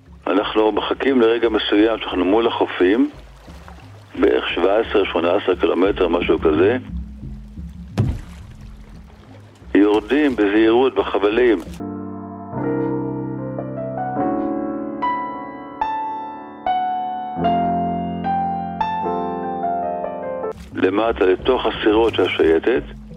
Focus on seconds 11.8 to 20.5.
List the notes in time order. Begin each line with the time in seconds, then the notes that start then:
Already playing: G2 D3 A#3 F4 A4
12.52 C2 C3
12.58 D4 E4
12.63 A#4
13.38 C5
13.58 D5
13.77 E5
13.97 F#5
14.16 D2 D3 C#4 E4
14.20 F#4
15.02 B5
15.81 A5
16.66 F#5
17.36 F2 F3
17.41 A3 D#4 F5
17.47 G4
18.24 G5
18.81 A5
19.02 G3 C4 F4 A4
19.43 G5
19.63 F5
19.83 D#5
20.04 D5
20.22 C5
20.43 A4